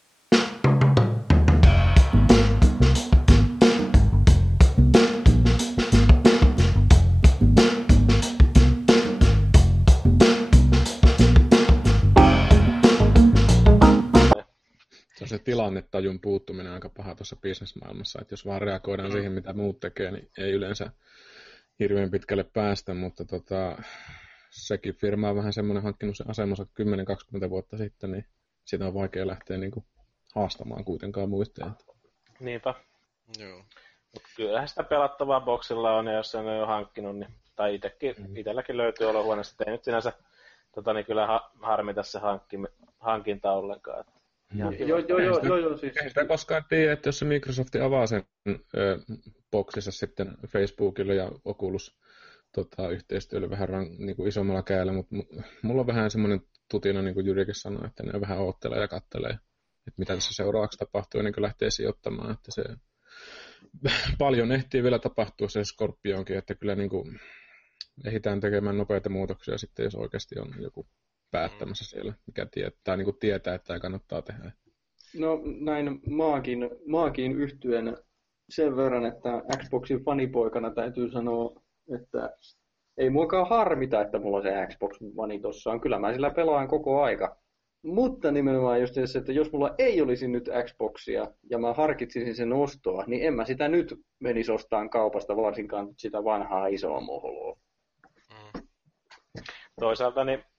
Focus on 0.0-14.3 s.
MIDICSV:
0, 0, Header, 1, 7, 480
1, 0, Start_track
1, 0, Key_signature, -4, "minor"
1, 0, Tempo, 659341
1, 1185, Time_signature, 4, 2, 24, 8
1, 10434, End_track
2, 0, Start_track
2, 0, Title_t, "Clav"
2, 0, Program_c, 0, 7
2, 8853, Note_on_c, 0, 56, 86
2, 8857, Note_on_c, 0, 60, 79
2, 8858, Note_on_c, 0, 63, 80
2, 8862, Note_on_c, 0, 67, 89
2, 9344, Note_off_c, 0, 56, 0
2, 9346, Note_off_c, 0, 60, 0
2, 9346, Note_off_c, 0, 63, 0
2, 9348, Note_off_c, 0, 67, 0
2, 10055, Note_on_c, 0, 56, 89
2, 10057, Note_on_c, 0, 60, 79
2, 10061, Note_on_c, 0, 63, 87
2, 10062, Note_on_c, 0, 70, 101
2, 10185, Note_off_c, 0, 56, 0
2, 10186, Note_off_c, 0, 60, 0
2, 10189, Note_off_c, 0, 63, 0
2, 10189, Note_off_c, 0, 70, 0
2, 10292, Note_on_c, 0, 63, 85
2, 10299, Note_on_c, 0, 65, 91
2, 10360, Note_off_c, 0, 63, 0
2, 10363, Note_off_c, 0, 65, 0
2, 10434, End_track
3, 0, Start_track
3, 0, Title_t, "Clean electric guitar"
3, 0, Program_c, 1, 27
3, 8863, Note_on_c, 1, 53, 84
3, 8936, Note_off_c, 1, 53, 0
3, 9105, Note_on_c, 1, 56, 69
3, 9177, Note_off_c, 1, 56, 0
3, 9466, Note_on_c, 1, 56, 66
3, 9531, Note_off_c, 1, 56, 0
3, 9577, Note_on_c, 1, 58, 66
3, 9650, Note_off_c, 1, 58, 0
3, 9948, Note_on_c, 1, 56, 84
3, 10012, Note_off_c, 1, 56, 0
3, 10058, Note_on_c, 1, 56, 76
3, 10131, Note_off_c, 1, 56, 0
3, 10434, End_track
4, 0, Start_track
4, 0, Title_t, "Fingered electric bass"
4, 0, Program_c, 2, 33
4, 1188, Note_on_c, 2, 29, 89
4, 1388, Note_off_c, 2, 29, 0
4, 1558, Note_on_c, 2, 32, 80
4, 1651, Note_off_c, 2, 32, 0
4, 1669, Note_on_c, 2, 32, 76
4, 1869, Note_off_c, 2, 32, 0
4, 2040, Note_on_c, 2, 36, 74
4, 2132, Note_off_c, 2, 36, 0
4, 2391, Note_on_c, 2, 32, 90
4, 2496, Note_off_c, 2, 32, 0
4, 2871, Note_on_c, 2, 32, 80
4, 2976, Note_off_c, 2, 32, 0
4, 3001, Note_on_c, 2, 31, 77
4, 3093, Note_off_c, 2, 31, 0
4, 3110, Note_on_c, 2, 29, 82
4, 3310, Note_off_c, 2, 29, 0
4, 3477, Note_on_c, 2, 36, 72
4, 3571, Note_off_c, 2, 36, 0
4, 3829, Note_on_c, 2, 34, 81
4, 4030, Note_off_c, 2, 34, 0
4, 4311, Note_on_c, 2, 32, 81
4, 4416, Note_off_c, 2, 32, 0
4, 4790, Note_on_c, 2, 29, 79
4, 4896, Note_off_c, 2, 29, 0
4, 4916, Note_on_c, 2, 31, 87
4, 5010, Note_off_c, 2, 31, 0
4, 5030, Note_on_c, 2, 29, 98
4, 5231, Note_off_c, 2, 29, 0
4, 5399, Note_on_c, 2, 32, 78
4, 5492, Note_off_c, 2, 32, 0
4, 5750, Note_on_c, 2, 32, 77
4, 5950, Note_off_c, 2, 32, 0
4, 6232, Note_on_c, 2, 36, 88
4, 6337, Note_off_c, 2, 36, 0
4, 6709, Note_on_c, 2, 32, 89
4, 6836, Note_off_c, 2, 32, 0
4, 6836, Note_on_c, 2, 31, 74
4, 6930, Note_off_c, 2, 31, 0
4, 6949, Note_on_c, 2, 29, 89
4, 7149, Note_off_c, 2, 29, 0
4, 7316, Note_on_c, 2, 29, 82
4, 7410, Note_off_c, 2, 29, 0
4, 7666, Note_on_c, 2, 36, 77
4, 7867, Note_off_c, 2, 36, 0
4, 8147, Note_on_c, 2, 34, 84
4, 8252, Note_off_c, 2, 34, 0
4, 8629, Note_on_c, 2, 32, 77
4, 8733, Note_off_c, 2, 32, 0
4, 8756, Note_on_c, 2, 31, 68
4, 8848, Note_off_c, 2, 31, 0
4, 8864, Note_on_c, 2, 29, 87
4, 9064, Note_off_c, 2, 29, 0
4, 9107, Note_on_c, 2, 29, 97
4, 9211, Note_off_c, 2, 29, 0
4, 9464, Note_on_c, 2, 32, 83
4, 9560, Note_off_c, 2, 32, 0
4, 9704, Note_on_c, 2, 32, 84
4, 9800, Note_off_c, 2, 32, 0
4, 9819, Note_on_c, 2, 34, 104
4, 10020, Note_off_c, 2, 34, 0
4, 10299, Note_on_c, 2, 36, 89
4, 10405, Note_off_c, 2, 36, 0
4, 10434, End_track
5, 0, Start_track
5, 0, Title_t, "Muted clean electric guitar strokes"
5, 8988, Note_on_c, 9, 29, 44
5, 9061, Note_off_c, 9, 29, 0
5, 9343, Note_on_c, 9, 29, 44
5, 9416, Note_off_c, 9, 29, 0
5, 9818, Note_on_c, 9, 29, 44
5, 9891, Note_off_c, 9, 29, 0
5, 10434, End_track
6, 0, Start_track
6, 0, Title_t, "Muted fingered electric bass strokes"
6, 2278, Note_on_c, 9, 29, 44
6, 2351, Note_off_c, 9, 29, 0
6, 4202, Note_on_c, 9, 29, 45
6, 4275, Note_off_c, 9, 29, 0
6, 6116, Note_on_c, 9, 29, 45
6, 6189, Note_off_c, 9, 29, 0
6, 8031, Note_on_c, 9, 29, 43
6, 8104, Note_off_c, 9, 29, 0
6, 10434, End_track
7, 0, Start_track
7, 0, Title_t, "Drums"
7, 233, Note_on_c, 9, 38, 54
7, 305, Note_off_c, 9, 38, 0
7, 468, Note_on_c, 9, 48, 62
7, 540, Note_off_c, 9, 48, 0
7, 592, Note_on_c, 9, 48, 61
7, 665, Note_off_c, 9, 48, 0
7, 706, Note_on_c, 9, 47, 72
7, 779, Note_off_c, 9, 47, 0
7, 948, Note_on_c, 9, 43, 83
7, 1021, Note_off_c, 9, 43, 0
7, 1077, Note_on_c, 9, 43, 86
7, 1150, Note_off_c, 9, 43, 0
7, 1188, Note_on_c, 9, 36, 95
7, 1190, Note_on_c, 9, 49, 73
7, 1261, Note_off_c, 9, 36, 0
7, 1263, Note_off_c, 9, 49, 0
7, 1431, Note_on_c, 9, 36, 92
7, 1431, Note_on_c, 9, 42, 70
7, 1504, Note_off_c, 9, 36, 0
7, 1504, Note_off_c, 9, 42, 0
7, 1552, Note_on_c, 9, 63, 61
7, 1625, Note_off_c, 9, 63, 0
7, 1668, Note_on_c, 9, 62, 33
7, 1668, Note_on_c, 9, 63, 70
7, 1669, Note_on_c, 9, 42, 77
7, 1676, Note_on_c, 9, 38, 96
7, 1741, Note_off_c, 9, 62, 0
7, 1741, Note_off_c, 9, 63, 0
7, 1742, Note_off_c, 9, 42, 0
7, 1749, Note_off_c, 9, 38, 0
7, 1907, Note_on_c, 9, 36, 79
7, 1910, Note_on_c, 9, 42, 71
7, 1917, Note_on_c, 9, 63, 64
7, 1917, Note_on_c, 9, 64, 62
7, 1980, Note_off_c, 9, 36, 0
7, 1983, Note_off_c, 9, 42, 0
7, 1989, Note_off_c, 9, 63, 0
7, 1989, Note_off_c, 9, 64, 0
7, 2049, Note_on_c, 9, 38, 34
7, 2121, Note_off_c, 9, 38, 0
7, 2149, Note_on_c, 9, 42, 89
7, 2156, Note_on_c, 9, 63, 42
7, 2222, Note_off_c, 9, 42, 0
7, 2228, Note_off_c, 9, 63, 0
7, 2275, Note_on_c, 9, 36, 70
7, 2348, Note_off_c, 9, 36, 0
7, 2387, Note_on_c, 9, 42, 63
7, 2390, Note_on_c, 9, 36, 81
7, 2396, Note_on_c, 9, 38, 32
7, 2398, Note_on_c, 9, 62, 33
7, 2398, Note_on_c, 9, 63, 80
7, 2460, Note_off_c, 9, 42, 0
7, 2463, Note_off_c, 9, 36, 0
7, 2469, Note_off_c, 9, 38, 0
7, 2471, Note_off_c, 9, 62, 0
7, 2471, Note_off_c, 9, 63, 0
7, 2628, Note_on_c, 9, 42, 72
7, 2633, Note_on_c, 9, 38, 103
7, 2635, Note_on_c, 9, 62, 30
7, 2635, Note_on_c, 9, 63, 70
7, 2701, Note_off_c, 9, 42, 0
7, 2706, Note_off_c, 9, 38, 0
7, 2708, Note_off_c, 9, 62, 0
7, 2708, Note_off_c, 9, 63, 0
7, 2759, Note_on_c, 9, 64, 72
7, 2832, Note_off_c, 9, 64, 0
7, 2869, Note_on_c, 9, 36, 86
7, 2871, Note_on_c, 9, 42, 47
7, 2878, Note_on_c, 9, 62, 38
7, 2942, Note_off_c, 9, 36, 0
7, 2944, Note_off_c, 9, 42, 0
7, 2951, Note_off_c, 9, 62, 0
7, 3110, Note_on_c, 9, 36, 116
7, 3110, Note_on_c, 9, 42, 84
7, 3117, Note_on_c, 9, 62, 30
7, 3183, Note_off_c, 9, 36, 0
7, 3183, Note_off_c, 9, 42, 0
7, 3189, Note_off_c, 9, 62, 0
7, 3353, Note_on_c, 9, 36, 96
7, 3355, Note_on_c, 9, 42, 74
7, 3426, Note_off_c, 9, 36, 0
7, 3428, Note_off_c, 9, 42, 0
7, 3482, Note_on_c, 9, 63, 67
7, 3555, Note_off_c, 9, 63, 0
7, 3595, Note_on_c, 9, 42, 86
7, 3595, Note_on_c, 9, 62, 34
7, 3595, Note_on_c, 9, 63, 73
7, 3602, Note_on_c, 9, 38, 105
7, 3668, Note_off_c, 9, 42, 0
7, 3668, Note_off_c, 9, 62, 0
7, 3668, Note_off_c, 9, 63, 0
7, 3674, Note_off_c, 9, 38, 0
7, 3828, Note_on_c, 9, 36, 84
7, 3833, Note_on_c, 9, 42, 76
7, 3839, Note_on_c, 9, 62, 30
7, 3839, Note_on_c, 9, 63, 66
7, 3839, Note_on_c, 9, 64, 62
7, 3901, Note_off_c, 9, 36, 0
7, 3905, Note_off_c, 9, 42, 0
7, 3912, Note_off_c, 9, 62, 0
7, 3912, Note_off_c, 9, 63, 0
7, 3912, Note_off_c, 9, 64, 0
7, 3969, Note_on_c, 9, 38, 36
7, 4042, Note_off_c, 9, 38, 0
7, 4071, Note_on_c, 9, 42, 99
7, 4077, Note_on_c, 9, 62, 28
7, 4077, Note_on_c, 9, 63, 38
7, 4144, Note_off_c, 9, 42, 0
7, 4150, Note_off_c, 9, 62, 0
7, 4150, Note_off_c, 9, 63, 0
7, 4209, Note_on_c, 9, 38, 34
7, 4281, Note_off_c, 9, 38, 0
7, 4310, Note_on_c, 9, 42, 58
7, 4314, Note_on_c, 9, 63, 70
7, 4319, Note_on_c, 9, 38, 31
7, 4383, Note_off_c, 9, 42, 0
7, 4387, Note_off_c, 9, 63, 0
7, 4392, Note_off_c, 9, 38, 0
7, 4436, Note_on_c, 9, 36, 91
7, 4509, Note_off_c, 9, 36, 0
7, 4546, Note_on_c, 9, 63, 76
7, 4550, Note_on_c, 9, 42, 76
7, 4555, Note_on_c, 9, 38, 100
7, 4619, Note_off_c, 9, 63, 0
7, 4623, Note_off_c, 9, 42, 0
7, 4628, Note_off_c, 9, 38, 0
7, 4670, Note_on_c, 9, 64, 66
7, 4675, Note_on_c, 9, 36, 104
7, 4743, Note_off_c, 9, 64, 0
7, 4748, Note_off_c, 9, 36, 0
7, 4781, Note_on_c, 9, 62, 37
7, 4791, Note_on_c, 9, 42, 47
7, 4794, Note_on_c, 9, 38, 31
7, 4854, Note_off_c, 9, 62, 0
7, 4863, Note_off_c, 9, 42, 0
7, 4867, Note_off_c, 9, 38, 0
7, 5027, Note_on_c, 9, 42, 89
7, 5029, Note_on_c, 9, 36, 112
7, 5099, Note_off_c, 9, 42, 0
7, 5102, Note_off_c, 9, 36, 0
7, 5262, Note_on_c, 9, 62, 33
7, 5273, Note_on_c, 9, 36, 93
7, 5275, Note_on_c, 9, 42, 73
7, 5334, Note_off_c, 9, 62, 0
7, 5345, Note_off_c, 9, 36, 0
7, 5347, Note_off_c, 9, 42, 0
7, 5394, Note_on_c, 9, 63, 65
7, 5467, Note_off_c, 9, 63, 0
7, 5507, Note_on_c, 9, 63, 79
7, 5510, Note_on_c, 9, 42, 82
7, 5516, Note_on_c, 9, 38, 86
7, 5580, Note_off_c, 9, 63, 0
7, 5583, Note_off_c, 9, 42, 0
7, 5589, Note_off_c, 9, 38, 0
7, 5747, Note_on_c, 9, 36, 79
7, 5748, Note_on_c, 9, 42, 77
7, 5754, Note_on_c, 9, 62, 28
7, 5754, Note_on_c, 9, 63, 68
7, 5754, Note_on_c, 9, 64, 67
7, 5819, Note_off_c, 9, 36, 0
7, 5821, Note_off_c, 9, 42, 0
7, 5827, Note_off_c, 9, 62, 0
7, 5827, Note_off_c, 9, 63, 0
7, 5827, Note_off_c, 9, 64, 0
7, 5886, Note_on_c, 9, 38, 38
7, 5959, Note_off_c, 9, 38, 0
7, 5986, Note_on_c, 9, 42, 95
7, 5992, Note_on_c, 9, 62, 27
7, 5992, Note_on_c, 9, 63, 40
7, 6059, Note_off_c, 9, 42, 0
7, 6065, Note_off_c, 9, 62, 0
7, 6065, Note_off_c, 9, 63, 0
7, 6114, Note_on_c, 9, 36, 72
7, 6187, Note_off_c, 9, 36, 0
7, 6224, Note_on_c, 9, 42, 68
7, 6229, Note_on_c, 9, 36, 73
7, 6233, Note_on_c, 9, 38, 32
7, 6233, Note_on_c, 9, 63, 86
7, 6297, Note_off_c, 9, 42, 0
7, 6302, Note_off_c, 9, 36, 0
7, 6306, Note_off_c, 9, 38, 0
7, 6306, Note_off_c, 9, 63, 0
7, 6466, Note_on_c, 9, 42, 79
7, 6467, Note_on_c, 9, 63, 74
7, 6471, Note_on_c, 9, 38, 113
7, 6539, Note_off_c, 9, 42, 0
7, 6540, Note_off_c, 9, 63, 0
7, 6544, Note_off_c, 9, 38, 0
7, 6590, Note_on_c, 9, 64, 69
7, 6663, Note_off_c, 9, 64, 0
7, 6704, Note_on_c, 9, 62, 38
7, 6707, Note_on_c, 9, 36, 80
7, 6709, Note_on_c, 9, 42, 54
7, 6713, Note_on_c, 9, 38, 31
7, 6777, Note_off_c, 9, 62, 0
7, 6780, Note_off_c, 9, 36, 0
7, 6782, Note_off_c, 9, 42, 0
7, 6785, Note_off_c, 9, 38, 0
7, 6946, Note_on_c, 9, 42, 83
7, 6948, Note_on_c, 9, 36, 106
7, 6948, Note_on_c, 9, 62, 27
7, 7018, Note_off_c, 9, 42, 0
7, 7020, Note_off_c, 9, 36, 0
7, 7020, Note_off_c, 9, 62, 0
7, 7190, Note_on_c, 9, 36, 94
7, 7190, Note_on_c, 9, 42, 73
7, 7263, Note_off_c, 9, 36, 0
7, 7263, Note_off_c, 9, 42, 0
7, 7318, Note_on_c, 9, 63, 66
7, 7390, Note_off_c, 9, 63, 0
7, 7427, Note_on_c, 9, 42, 82
7, 7427, Note_on_c, 9, 63, 77
7, 7433, Note_on_c, 9, 38, 94
7, 7499, Note_off_c, 9, 63, 0
7, 7500, Note_off_c, 9, 42, 0
7, 7506, Note_off_c, 9, 38, 0
7, 7664, Note_on_c, 9, 36, 92
7, 7666, Note_on_c, 9, 42, 70
7, 7673, Note_on_c, 9, 62, 28
7, 7673, Note_on_c, 9, 63, 59
7, 7673, Note_on_c, 9, 64, 65
7, 7737, Note_off_c, 9, 36, 0
7, 7738, Note_off_c, 9, 42, 0
7, 7745, Note_off_c, 9, 62, 0
7, 7745, Note_off_c, 9, 63, 0
7, 7745, Note_off_c, 9, 64, 0
7, 7805, Note_on_c, 9, 38, 35
7, 7878, Note_off_c, 9, 38, 0
7, 7903, Note_on_c, 9, 42, 103
7, 7910, Note_on_c, 9, 63, 38
7, 7976, Note_off_c, 9, 42, 0
7, 7982, Note_off_c, 9, 63, 0
7, 8031, Note_on_c, 9, 36, 82
7, 8043, Note_on_c, 9, 38, 31
7, 8104, Note_off_c, 9, 36, 0
7, 8116, Note_off_c, 9, 38, 0
7, 8142, Note_on_c, 9, 42, 64
7, 8151, Note_on_c, 9, 38, 32
7, 8152, Note_on_c, 9, 62, 37
7, 8152, Note_on_c, 9, 63, 78
7, 8214, Note_off_c, 9, 42, 0
7, 8223, Note_off_c, 9, 38, 0
7, 8225, Note_off_c, 9, 62, 0
7, 8225, Note_off_c, 9, 63, 0
7, 8270, Note_on_c, 9, 36, 93
7, 8343, Note_off_c, 9, 36, 0
7, 8382, Note_on_c, 9, 42, 76
7, 8382, Note_on_c, 9, 63, 74
7, 8388, Note_on_c, 9, 38, 102
7, 8455, Note_off_c, 9, 42, 0
7, 8455, Note_off_c, 9, 63, 0
7, 8461, Note_off_c, 9, 38, 0
7, 8508, Note_on_c, 9, 64, 62
7, 8510, Note_on_c, 9, 36, 97
7, 8580, Note_off_c, 9, 64, 0
7, 8583, Note_off_c, 9, 36, 0
7, 8622, Note_on_c, 9, 62, 41
7, 8628, Note_on_c, 9, 42, 54
7, 8631, Note_on_c, 9, 38, 34
7, 8694, Note_off_c, 9, 62, 0
7, 8700, Note_off_c, 9, 42, 0
7, 8704, Note_off_c, 9, 38, 0
7, 8858, Note_on_c, 9, 62, 31
7, 8862, Note_on_c, 9, 49, 95
7, 8863, Note_on_c, 9, 36, 117
7, 8930, Note_off_c, 9, 62, 0
7, 8935, Note_off_c, 9, 49, 0
7, 8936, Note_off_c, 9, 36, 0
7, 9105, Note_on_c, 9, 36, 103
7, 9106, Note_on_c, 9, 42, 83
7, 9178, Note_off_c, 9, 36, 0
7, 9178, Note_off_c, 9, 42, 0
7, 9224, Note_on_c, 9, 63, 79
7, 9297, Note_off_c, 9, 63, 0
7, 9340, Note_on_c, 9, 62, 39
7, 9340, Note_on_c, 9, 63, 75
7, 9342, Note_on_c, 9, 42, 89
7, 9349, Note_on_c, 9, 38, 105
7, 9413, Note_off_c, 9, 62, 0
7, 9413, Note_off_c, 9, 63, 0
7, 9415, Note_off_c, 9, 42, 0
7, 9422, Note_off_c, 9, 38, 0
7, 9579, Note_on_c, 9, 36, 92
7, 9580, Note_on_c, 9, 42, 71
7, 9580, Note_on_c, 9, 63, 67
7, 9580, Note_on_c, 9, 64, 74
7, 9652, Note_off_c, 9, 36, 0
7, 9653, Note_off_c, 9, 42, 0
7, 9653, Note_off_c, 9, 63, 0
7, 9653, Note_off_c, 9, 64, 0
7, 9719, Note_on_c, 9, 38, 39
7, 9791, Note_off_c, 9, 38, 0
7, 9818, Note_on_c, 9, 42, 94
7, 9823, Note_on_c, 9, 62, 28
7, 9891, Note_off_c, 9, 42, 0
7, 9896, Note_off_c, 9, 62, 0
7, 9946, Note_on_c, 9, 36, 74
7, 10019, Note_off_c, 9, 36, 0
7, 10059, Note_on_c, 9, 42, 74
7, 10060, Note_on_c, 9, 36, 85
7, 10062, Note_on_c, 9, 63, 86
7, 10068, Note_on_c, 9, 38, 33
7, 10131, Note_off_c, 9, 42, 0
7, 10133, Note_off_c, 9, 36, 0
7, 10135, Note_off_c, 9, 63, 0
7, 10141, Note_off_c, 9, 38, 0
7, 10290, Note_on_c, 9, 62, 33
7, 10290, Note_on_c, 9, 63, 83
7, 10299, Note_on_c, 9, 42, 86
7, 10305, Note_on_c, 9, 38, 113
7, 10362, Note_off_c, 9, 62, 0
7, 10362, Note_off_c, 9, 63, 0
7, 10372, Note_off_c, 9, 42, 0
7, 10377, Note_off_c, 9, 38, 0
7, 10434, End_track
0, 0, End_of_file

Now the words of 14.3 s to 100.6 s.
Se on se tilannetajun puuttuminen aika paha tuossa bisnesmaailmassa, että jos vaan reagoidaan mm. siihen, mitä muut tekee, niin ei yleensä hirveän pitkälle päästä, mutta tota, sekin firma on vähän semmoinen hankkinut sen asemansa 10-20 vuotta sitten, niin sitä on vaikea lähteä niin kuin haastamaan kuitenkaan muisteen. Niinpä. Joo. Mut kyllähän sitä pelattavaa boksilla on, ja jos sen on jo hankkinut, niin, tai itekin, mm. itselläkin löytyy olohuoneesta, ei nyt sinänsä tota, niin kyllä ha, harmita se hankki, hankinta ollenkaan. Joo, joo, joo, joo, joo, joo, siis. Ei sitä koskaan tiedä, että jos se Microsoft avaa sen ö, boksissa sitten Facebookille ja Oculus tota, yhteistyölle vähän niin kuin isommalla käällä, mutta mulla on vähän semmoinen tutina, niin kuin Jyrikin sanoi, että ne vähän oottelee ja kattelee, että mitä tässä seuraavaksi tapahtuu ennen kuin lähtee sijoittamaan, että se paljon ehtii vielä tapahtua se Scorpionkin, että kyllä niin kuin ehditään tekemään nopeita muutoksia sitten, jos oikeasti on joku päättämässä siellä, mikä tietää, niin kuin tietää, että ei kannattaa tehdä. No näin maakin, maakin yhtyen sen verran, että Xboxin fanipoikana täytyy sanoa, että ei muakaan harmita, että mulla on se Xbox One tossa on. Kyllä mä sillä pelaan koko aika. Mutta nimenomaan just se, että jos mulla ei olisi nyt Xboxia ja mä harkitsisin sen ostoa, niin en mä sitä nyt menisi ostaan kaupasta, varsinkaan sitä vanhaa isoa moholoa. Mm. Toisaalta niin